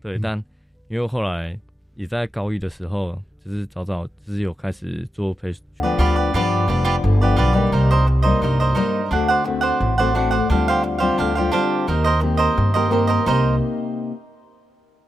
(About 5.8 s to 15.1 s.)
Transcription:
Already playing: upright bass D2, nylon-string guitar D3
5.83 nylon-string guitar F3 B3 D4, cavaquinho G4 B4 D5
5.98 upright bass D2, cavaquinho F4 G4 B4 D5
6.16 cavaquinho G4 B4 D5
6.34 upright bass G2, nylon-string guitar G2 F3 B3 D4, cavaquinho F4 G4 B4 D5
6.68 upright bass F1, nylon-string guitar F3 B3 D4, cavaquinho F4 G4 B4 D5
6.85 cavaquinho F4 G4 B4 D5
7.04 upright bass G1, nylon-string guitar D3
7.21 nylon-string guitar F3 B3 D4, cavaquinho G4 B4 D5
7.36 upright bass B1, cavaquinho F4 G4 B4 D5
7.53 nylon-string guitar G3 A#3 D#4, cavaquinho G4 B4 D5
7.72 upright bass C2, nylon-string guitar C3, cavaquinho D#4 A#4 C5 D#5
7.91 cavaquinho A#4 C5 D#5
8.07 muted cavaquinho stroke
8.22 nylon-string guitar G3 A#3 D#4, cavaquinho A#4 C5 D#5
8.42 upright bass C2, nylon-string guitar G2, cavaquinho D#4 A#4 C5 D#5
8.60 cavaquinho A#4 C5 D#5
8.75 nylon-string guitar G3 A#3 D#4, cavaquinho D#4 A#4 C5 D#5
9.11 upright bass D2, nylon-string guitar D3 A3 C4 F#4, cavaquinho D4 C5 D5 F#5
9.28 cavaquinho C5 D5 F#5
9.44 nylon-string guitar A3 C4 F#4, muted cavaquinho stroke
9.61 cavaquinho C5 D5 F#5
9.80 upright bass A1, nylon-string guitar A2
9.98 nylon-string guitar A3 C4 F#4, cavaquinho C5 D5 F#5
10.15 nylon-string guitar A3 C4 F#4, cavaquinho D4 C5 D5 F#5
10.31 cavaquinho C5 D5 F#5
10.50 upright bass D2, nylon-string guitar D3 G3 C4 F4, cavaquinho D4 G4 C5 F5
10.68 cavaquinho G4 C5 F5
10.83 muted cavaquinho stroke
10.98 nylon-string guitar G3 C4 F4, cavaquinho G4 C5 F5
11.18 upright bass D2, nylon-string guitar D3, cavaquinho D4 G4 C5 F5
11.35 nylon-string guitar G3 C4, cavaquinho G4 C5 F5
11.40 nylon-string guitar F4
11.52 nylon-string guitar G3 C4 F4, cavaquinho D4 G4 C5 F5
11.87 upright bass D#2, nylon-string guitar D#3 A#3 C4 G4, cavaquinho D#4 A#4 C5 D#5
12.04 cavaquinho A#4 C5 D#5
12.20 nylon-string guitar A#3 C4 G4, muted cavaquinho stroke
12.37 cavaquinho A#4 C5 D#5
12.58 upright bass G2, nylon-string guitar D#3
12.74 nylon-string guitar A#3 C4 G4, cavaquinho A#4 C5 D#5
12.90 nylon-string guitar A#3 C4 G4, cavaquinho D#4 A#4 C5 D#5
13.07 cavaquinho A#4 C5 D#5
13.25 upright bass C2, nylon-string guitar C3 A#3 D#4 G4, cavaquinho D#4 A#4 C5 D#5

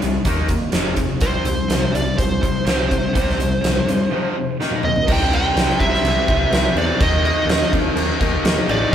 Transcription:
0.02 picked electric bass C2, overdriven electric guitar C3 G3, closed hi-hat
0.25 picked electric bass D#2, overdriven electric guitar D#3 A#3 D#4, kick, closed hi-hat
0.49 overdriven electric guitar D#3 A#3, kick, closed hi-hat
0.72 picked electric bass F1, overdriven electric guitar F2 C3 F3, snare, closed hi-hat
0.96 overdriven electric guitar F2 C3, kick, closed hi-hat
1.21 picked electric bass C2, overdriven electric guitar C3 G3 C4, lead electric guitar C5, kick, closed hi-hat
1.45 picked electric bass C2, overdriven electric guitar C3 G3, closed hi-hat
1.69 picked electric bass C2, overdriven electric guitar C3 G3, snare, closed hi-hat
1.94 picked electric bass C2, overdriven electric guitar C3 G3, lead electric guitar D5, closed hi-hat
2.16 picked electric bass C2, distorted electric guitar C3, lead electric guitar C5, kick, closed hi-hat
2.20 overdriven electric guitar C3 G3
2.43 overdriven electric guitar C3 G3, kick, closed hi-hat
2.67 picked electric bass C2, overdriven electric guitar C3 G3 C4, snare, closed hi-hat
2.88 distorted electric guitar C3, kick, closed hi-hat
2.92 overdriven electric guitar C3 G3
3.15 picked electric bass C2, overdriven electric guitar C3 G3 C4, kick, closed hi-hat
3.29 snare
3.39 picked electric bass C2, overdriven electric guitar C3 G3, closed hi-hat
3.61 picked electric bass C2, distorted electric guitar C3 G3, snare, closed hi-hat
3.65 overdriven electric guitar C3 G3
3.86 picked electric bass G2, overdriven electric guitar C3 G3, closed hi-hat
4.12 overdriven electric guitar F2 C3 F3
4.37 overdriven electric guitar F2 C3
4.60 overdriven electric guitar D#3 A#3 D#4, snare
4.71 high tom
4.83 overdriven electric guitar D#3 A#3, lead electric guitar D#5, mid tom
4.96 floor tom
5.07 picked electric bass C2, overdriven electric guitar C3 G3, kick, crash
5.12 overdriven electric guitar C4, lead electric guitar G5
5.33 lead electric guitar G5, crash
5.55 picked electric bass C2, snare, crash
5.70 snare
5.79 picked electric bass C2, lead electric guitar E5, kick, crash
5.94 snare
6.03 picked electric bass C2, crash
6.28 picked electric bass C2, overdriven electric guitar G3 C4, kick, crash
6.32 overdriven electric guitar C3
6.51 picked electric bass C2, overdriven electric guitar C3, snare, crash
6.55 overdriven electric guitar G3 C4
6.75 picked electric bass E2, distorted electric guitar G3 C4, lead electric guitar D5, crash
6.79 distorted electric guitar C3
7.00 picked electric bass D#2, overdriven electric guitar D#3 A#3, lead electric guitar D#5, kick, crash
7.05 overdriven electric guitar D#4
7.25 lead electric guitar D#5, crash
7.46 picked electric bass D#2, crash
7.50 snare
7.62 snare
7.73 picked electric bass D#2, kick, crash
7.96 picked electric bass D#2, crash
8.20 picked electric bass D#2, overdriven electric guitar A#3 D#4, kick, crash
8.24 overdriven electric guitar D#3
8.44 picked electric bass D#2, overdriven electric guitar D#3 A#3 D#4, snare, crash
8.68 picked electric bass A1, distorted electric guitar D#3 A#3 D#4, lead electric guitar D5, crash
8.91 overdriven electric guitar A#2

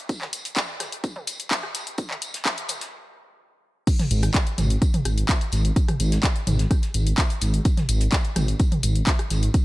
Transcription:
0.09 kick, closed hi-hat, tambourine
0.22 snare, clap, mid tom
0.33 closed hi-hat, tambourine
0.45 closed hi-hat
0.56 kick, snare, clap, closed hi-hat, tambourine
0.80 cross-stick, snare, closed hi-hat, mid tom, tambourine
0.92 closed hi-hat
1.04 kick, closed hi-hat, tambourine
1.16 mid tom
1.27 closed hi-hat, tambourine
1.40 closed hi-hat
1.51 kick, snare, clap, closed hi-hat, tambourine
1.63 cross-stick
1.75 snare, closed hi-hat, tambourine
1.87 closed hi-hat
1.98 kick, closed hi-hat, tambourine
2.11 clap, mid tom
2.22 closed hi-hat, tambourine
2.34 snare, closed hi-hat
2.45 kick, cross-stick, snare, clap, closed hi-hat, tambourine
2.58 closed hi-hat
2.69 closed hi-hat, mid tom, tambourine
2.80 snare, closed hi-hat
3.87 kick, closed hi-hat, crash, tambourine
3.99 snare, closed hi-hat, mid tom
4.11 detuned saw bass G#1, closed hi-hat, tambourine
4.23 cross-stick, closed hi-hat
4.34 kick, snare, clap, closed hi-hat, tambourine
4.47 closed hi-hat
4.58 detuned saw bass G#1, snare, closed hi-hat, mid tom, tambourine
4.70 closed hi-hat
4.82 kick, closed hi-hat, tambourine
4.94 closed hi-hat, mid tom
5.05 detuned saw bass G#1, cross-stick, closed hi-hat, tambourine
5.18 closed hi-hat
5.29 kick, snare, clap, closed hi-hat, tambourine
5.41 closed hi-hat
5.52 detuned saw bass G#1, snare, closed hi-hat, tambourine
5.65 closed hi-hat
5.76 kick, closed hi-hat, tambourine
5.88 cross-stick, closed hi-hat, mid tom
6.00 detuned saw bass G#1, closed hi-hat, tambourine
6.12 snare, closed hi-hat
6.23 kick, snare, clap, closed hi-hat, tambourine
6.36 closed hi-hat
6.47 detuned saw bass G#1, closed hi-hat, mid tom, tambourine
6.59 snare, closed hi-hat
6.71 kick, cross-stick, closed hi-hat, tambourine
6.82 snare, closed hi-hat
6.94 detuned saw bass G#1, closed hi-hat, tambourine
7.07 closed hi-hat
7.18 kick, snare, clap, closed hi-hat, tambourine
7.30 closed hi-hat
7.41 detuned saw bass G#1, snare, closed hi-hat, tambourine
7.54 closed hi-hat
7.65 kick, closed hi-hat, tambourine
7.77 snare, closed hi-hat, mid tom
7.89 detuned saw bass G#1, closed hi-hat, tambourine
8.01 closed hi-hat
8.12 kick, snare, clap, closed hi-hat, tambourine
8.25 closed hi-hat
8.36 detuned saw bass G#1, cross-stick, snare, closed hi-hat, mid tom, tambourine
8.48 closed hi-hat
8.59 kick, closed hi-hat, tambourine
8.72 closed hi-hat, mid tom
8.83 detuned saw bass G#1, closed hi-hat, tambourine
8.95 closed hi-hat
9.07 kick, snare, clap, closed hi-hat, tambourine
9.19 cross-stick, closed hi-hat
9.30 detuned saw bass G#1, snare, closed hi-hat, tambourine
9.43 closed hi-hat
9.54 kick, closed hi-hat, tambourine

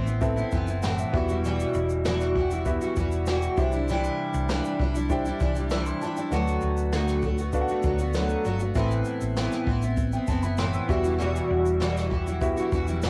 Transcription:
Already playing: fingered electric bass A1, grand piano C4 E4 A4 B4 E5
0.05 steel-string acoustic guitar B3 C4 E4, shaker
0.21 grand piano C4 E4 A4 B4 E5, kick, shaker
0.36 steel-string acoustic guitar B3 C4 E4, shaker
0.52 fingered electric bass F#1, steel-string acoustic guitar E3 B3 C4 E4, grand piano E5, kick, shaker
0.67 steel-string acoustic guitar B3 C4 E4, shaker
0.83 steel-string acoustic guitar A2 E3 B3 C4 E4, grand piano F#5, snare, shaker
0.98 grand piano E5, shaker
1.12 fingered electric bass E1, steel-string acoustic guitar E3 G3 E4, grand piano B3 E4 F#4 G4 E5, kick
1.17 steel-string acoustic guitar F#4
1.29 steel-string acoustic guitar E3 G3 E4 F#4, shaker
1.44 steel-string acoustic guitar E2 B2 E3 G3 E4 F#4, shaker
1.60 shaker
1.74 fingered electric bass E1, shaker
1.89 shaker
2.05 steel-string acoustic guitar E2 B2 E3 G3 E4 F#4, snare, shaker
2.21 snare, shaker
2.36 steel-string acoustic guitar E3 G3 E4 F#4, kick
2.51 steel-string acoustic guitar E3 G3 E4 F#4, shaker
2.65 grand piano B3 E4 F#4 G4 E5, kick, shaker
2.81 steel-string acoustic guitar E3 G3 E4 F#4, shaker
2.96 fingered electric bass E1, steel-string acoustic guitar E3 G3 E4 F#4, kick, shaker
3.11 shaker
3.26 steel-string acoustic guitar E2 B2 E3 G3 E4 F#4, snare, shaker
3.42 shaker
3.57 fingered electric bass C2, steel-string acoustic guitar E3 G3 D4 E4, grand piano D4 E4 G4 C5 E5, kick, shaker
3.72 steel-string acoustic guitar D4 E4, shaker
3.76 steel-string acoustic guitar G3
3.88 steel-string acoustic guitar C3 E3 G3 D4 E4, shaker
4.04 shaker
4.34 fingered electric bass C2, shaker
4.49 steel-string acoustic guitar C3 E3 G3 D4 E4, snare, shaker
4.65 shaker
4.79 fingered electric bass C2, steel-string acoustic guitar E3 G3 D4 E4, kick
4.94 steel-string acoustic guitar G3 D4 E4, shaker
5.10 grand piano D4 E4 G4 C5 G5, kick, shaker
5.25 steel-string acoustic guitar G3 D4 E4, shaker
5.40 fingered electric bass C2, steel-string acoustic guitar E3 G3 D4 E4, kick, shaker
5.55 steel-string acoustic guitar G3 D4 E4, shaker
5.70 steel-string acoustic guitar C3 E3 G3 D4 E4, grand piano E6, snare, shaker
5.86 grand piano C6, shaker
6.01 steel-string acoustic guitar E3 G3 D4 E4, grand piano A5, shaker
6.17 steel-string acoustic guitar G3 D4 E4, grand piano G5, shaker
6.31 fingered electric bass D2, steel-string acoustic guitar D3 F#3 A3 B3 F#4, grand piano D4 F#4 A4 B4 F#5, shaker
6.48 shaker
6.61 fingered electric bass D2, shaker
6.77 shaker
6.93 steel-string acoustic guitar D3 F#3 A3 B3 F#4, snare, shaker
7.08 snare, shaker
7.22 steel-string acoustic guitar F#3 A3 B3 F#4, kick, shaker
7.38 steel-string acoustic guitar A3 B3 F#4, shaker
7.53 grand piano D4 F#4 A4 B4 F5, kick, shaker
7.61 grand piano F#5
7.68 steel-string acoustic guitar A3 B3 F#4, shaker
7.83 fingered electric bass D2, steel-string acoustic guitar F#3 A3 B3, kick, shaker
7.87 steel-string acoustic guitar F#4
7.99 steel-string acoustic guitar A3 B3 F#4, shaker
8.13 steel-string acoustic guitar D3 F#3 A3 B3 F#4, snare, shaker
8.29 shaker
8.45 fingered electric bass G1, steel-string acoustic guitar F#3 A3 B3 F#4, shaker
8.60 steel-string acoustic guitar A3 B3 F#4, shaker
8.74 fingered electric bass A1, steel-string acoustic guitar A2 E3 B3 C4 E4, grand piano C4 E4 A4 B4 E5, kick, shaker
8.91 shaker
9.04 shaker
9.21 fingered electric bass A1, shaker
9.37 steel-string acoustic guitar A2 E3 B3 C4 E4, snare, shaker
9.52 snare, shaker
9.67 fingered electric bass A1, steel-string acoustic guitar E3 B3 C4 E4, kick
9.82 steel-string acoustic guitar B3 C4 E4, shaker
9.97 kick, shaker
10.12 steel-string acoustic guitar B3 C4 E4, grand piano G5, shaker
10.27 fingered electric bass F#1, steel-string acoustic guitar E3 B3 C4 E4, grand piano A5, kick, shaker
10.43 steel-string acoustic guitar B3 C4 E4, grand piano B5, shaker
10.57 steel-string acoustic guitar A2 E3 B3 C4 E4, grand piano C6, snare, shaker
10.74 grand piano E6, shaker
10.88 fingered electric bass E1, steel-string acoustic guitar E3 G3 E4 F#4, grand piano B3 E4 F#4 G4 E5, kick, shaker
11.04 steel-string acoustic guitar E3 G3 E4 F#4, shaker
11.19 steel-string acoustic guitar E2 B2 E3 G3 E4 F#4, shaker
11.36 shaker
11.50 fingered electric bass E1
11.66 shaker
11.80 steel-string acoustic guitar E2 B2 E3 G3 E4 F#4, snare, shaker
11.97 snare, shaker
12.10 steel-string acoustic guitar E3 G3 E4 F#4, kick
12.26 steel-string acoustic guitar E3 G3 E4 F#4, shaker
12.41 grand piano B3 E4 F#4 G4 E5, kick, shaker
12.57 steel-string acoustic guitar E3 G3 E4 F#4, shaker
12.72 fingered electric bass E1, steel-string acoustic guitar E3 G3 E4 F#4, kick, shaker
12.87 steel-string acoustic guitar E3 G3 E4 F#4, shaker
13.02 steel-string acoustic guitar E2 B2 E3 G3 E4 F#4, snare, shaker

